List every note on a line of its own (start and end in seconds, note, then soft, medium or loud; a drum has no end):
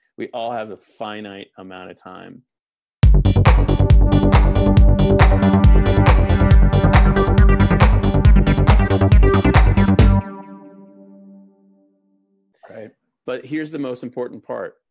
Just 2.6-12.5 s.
3.03 10.03 G3 medium
3.03 10.03 D4 medium
3.03 kick loud
3.03 closed hi-hat medium
3.14 3.20 G1 medium
3.25 3.31 G1 loud
3.25 open hi-hat loud
3.36 3.42 G1 medium
3.36 closed hi-hat medium
3.47 kick loud
3.47 clap loud
3.47 closed hi-hat medium
3.57 3.64 G1 medium
3.68 3.75 G1 loud
3.68 open hi-hat medium
3.79 3.86 G1 medium
3.79 closed hi-hat medium
3.90 kick loud
3.90 closed hi-hat medium
4.01 4.07 G1 medium
4.12 4.18 G1 loud
4.12 open hi-hat loud
4.23 4.29 G1 medium
4.23 closed hi-hat medium
4.34 kick loud
4.34 clap loud
4.34 closed hi-hat medium
4.44 4.51 G1 medium
4.55 4.62 G1 loud
4.55 open hi-hat medium
4.66 4.73 G1 medium
4.66 closed hi-hat medium
4.77 kick loud
4.77 closed hi-hat medium
4.88 4.94 G1 medium
4.99 5.05 G1 loud
4.99 open hi-hat loud
5.10 5.16 G1 medium
5.10 closed hi-hat medium
5.21 kick loud
5.21 clap loud
5.21 closed hi-hat medium
5.31 5.38 G2 medium
5.42 5.49 G2 loud
5.42 open hi-hat medium
5.53 5.60 G2 medium
5.53 closed hi-hat medium
5.64 kick loud
5.64 closed hi-hat medium
5.75 5.81 G1 medium
5.86 5.92 G1 loud
5.86 open hi-hat loud
5.97 6.03 G#1 medium
5.97 closed hi-hat medium
6.07 kick loud
6.07 clap loud
6.07 closed hi-hat medium
6.18 6.25 F1 medium
6.29 6.36 F1 loud
6.29 open hi-hat medium
6.40 6.46 F1 medium
6.40 closed hi-hat medium
6.51 6.54 G3 loud
6.51 kick loud
6.51 closed hi-hat medium
6.62 6.68 G1 medium
6.73 6.79 G1 loud
6.73 open hi-hat loud
6.84 6.90 G1 medium
6.84 6.87 F3 medium
6.84 closed hi-hat medium
6.94 kick loud
6.94 clap loud
6.94 closed hi-hat medium
7.05 7.12 G1 medium
7.05 7.11 G3 medium
7.16 7.23 G1 loud
7.16 7.25 G4 medium
7.16 open hi-hat loud
7.27 7.33 G1 medium
7.27 closed hi-hat medium
7.38 7.44 G#3 medium
7.38 kick loud
7.38 closed hi-hat medium
7.49 7.55 G1 medium
7.49 7.54 G4 loud
7.60 7.66 G1 loud
7.60 7.63 G3 medium
7.60 open hi-hat loud
7.71 7.77 G1 medium
7.71 7.74 F3 medium
7.71 closed hi-hat medium
7.81 7.87 G#3 loud
7.81 kick loud
7.81 clap loud
7.81 closed hi-hat medium
7.92 7.99 G1 medium
8.03 8.10 G1 loud
8.03 open hi-hat loud
8.14 8.20 G1 medium
8.14 closed hi-hat medium
8.25 8.31 G#3 medium
8.25 kick loud
8.25 closed hi-hat medium
8.36 8.42 G1 medium
8.36 8.39 G3 medium
8.47 8.53 G1 loud
8.47 8.52 G3 medium
8.47 open hi-hat loud
8.57 8.64 G1 medium
8.57 closed hi-hat medium
8.68 8.74 G#3 loud
8.68 kick loud
8.68 clap loud
8.68 closed hi-hat medium
8.79 8.86 G2 medium
8.79 8.88 G4 medium
8.90 8.96 G2 loud
8.90 open hi-hat loud
9.01 9.07 G2 medium
9.01 closed hi-hat medium
9.12 9.17 G#3 medium
9.12 kick loud
9.12 closed hi-hat medium
9.23 9.29 G1 medium
9.23 9.35 G4 medium
9.34 9.40 G2 loud
9.34 9.37 G3 loud
9.34 open hi-hat loud
9.44 9.51 C2 medium
9.44 9.50 D4 medium
9.44 closed hi-hat medium
9.55 9.61 F3 medium
9.55 kick loud
9.55 clap loud
9.55 closed hi-hat medium
9.66 9.73 G1 medium
9.77 9.83 G1 loud
9.77 9.86 G3 medium
9.77 open hi-hat medium
9.88 9.94 G2 medium
9.88 closed hi-hat medium
9.99 10.19 G1 loud
9.99 10.19 G3 medium
9.99 kick loud
9.99 snare loud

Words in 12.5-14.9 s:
Right. But here's the most important part.